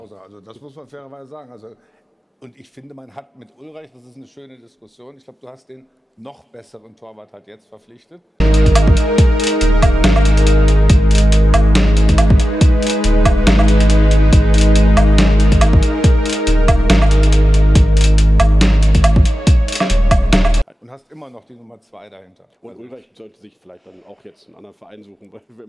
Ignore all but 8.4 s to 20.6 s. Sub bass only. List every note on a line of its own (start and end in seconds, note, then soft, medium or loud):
8.40 8.95 G#1 loud
9.61 10.02 D#1 loud
10.04 10.88 G#1 medium
10.90 11.52 G#1 loud
11.54 12.38 G#1 loud
13.04 13.45 D#1 loud
13.47 14.31 G#1 loud
14.33 14.95 G#1 loud
14.97 15.81 G#1 loud
16.47 16.88 D#1 loud
16.90 17.74 G#1 medium
17.75 18.38 G#1 loud
18.40 19.24 G#1 loud
19.90 20.31 D#1 loud
20.33 20.62 D#1 loud